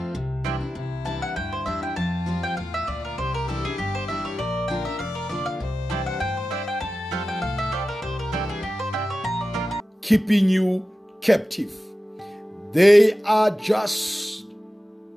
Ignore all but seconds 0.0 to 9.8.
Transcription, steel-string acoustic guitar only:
0.00 0.12 F2 medium
0.00 0.13 F3 medium
0.00 0.13 A3 medium
0.00 0.14 C4 loud
0.00 0.14 F4 loud
0.15 0.73 C3 loud
0.44 0.61 E3 medium
0.44 0.61 G3 medium
0.44 0.61 D4 medium
0.44 0.59 E4 medium
0.61 0.75 D4 medium
0.61 0.74 E4 medium
0.75 1.33 C3 medium
1.05 1.34 E3 medium
1.05 1.35 G3 medium
1.05 1.35 D4 loud
1.05 1.35 E4 loud
1.36 1.94 G2 medium
1.66 1.82 E3 medium
1.66 1.82 G3 medium
1.66 1.83 D4 loud
1.66 1.81 E4 medium
1.82 1.97 D4 medium
1.82 1.96 E4 medium
1.96 2.54 F2 medium
2.26 2.56 F3 medium
2.26 2.56 G3 medium
2.26 2.56 C4 medium
2.26 2.57 F4 loud
2.57 2.86 A2 medium
2.88 3.17 A#2 medium
3.18 3.76 C3 medium
3.48 3.64 E3 medium
3.48 3.65 G3 medium
3.48 3.65 D4 loud
3.48 3.64 E4 loud
3.65 3.79 D4 medium
3.65 3.78 E4 medium
3.79 4.37 G2 medium
4.09 4.38 E3 medium
4.09 4.38 G3 medium
4.09 4.39 D4 medium
4.09 4.39 E4 medium
4.39 4.97 A#2 medium
4.69 4.85 D3 medium
4.69 4.86 A#3 medium
4.69 4.86 D4 medium
4.69 4.84 F4 loud
4.86 5.00 D4 soft
4.86 4.99 F4 medium
5.00 5.58 F2 medium
5.29 5.59 D3 medium
5.29 5.59 A#3 medium
5.29 5.60 D4 medium
5.29 5.60 F4 medium
5.60 6.18 C3 medium
5.90 6.19 E3 medium
5.90 6.20 G3 medium
5.90 6.20 D4 medium
5.90 6.20 E4 loud
6.21 6.50 A2 medium
6.51 6.80 G2 medium
6.81 7.39 F2 medium
7.11 7.40 F3 medium
7.11 7.41 G3 loud
7.11 7.41 C4 medium
7.11 7.41 F4 loud
7.42 7.71 A2 medium
7.72 8.01 A#2 medium
8.02 8.60 C3 medium
8.32 8.61 E3 medium
8.32 8.62 G3 loud
8.32 8.62 D4 medium
8.32 8.62 E4 loud
8.63 8.92 G2 medium
8.93 9.22 C3 medium
9.24 9.80 A#2 medium
9.53 9.80 D3 medium
9.53 9.80 A#3 medium
9.53 9.80 D4 medium
9.53 9.80 F4 loud

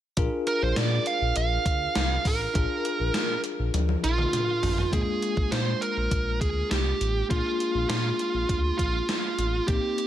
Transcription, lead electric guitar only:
0.47 0.63 A#4 medium
0.63 0.77 C5 medium
0.77 1.05 D5 medium
1.07 1.36 F5 medium
1.37 2.28 F5 loud
2.27 3.41 A#4 medium
4.04 4.96 F4 medium
4.93 5.54 G#4 medium
5.51 5.82 C5 medium
5.81 6.41 A#4 medium
6.41 6.70 G#4 medium
6.71 7.26 G4 medium
7.30 7.88 F4 medium
7.89 8.77 F4 medium
8.78 9.70 F4 medium
9.67 10.07 G4 medium

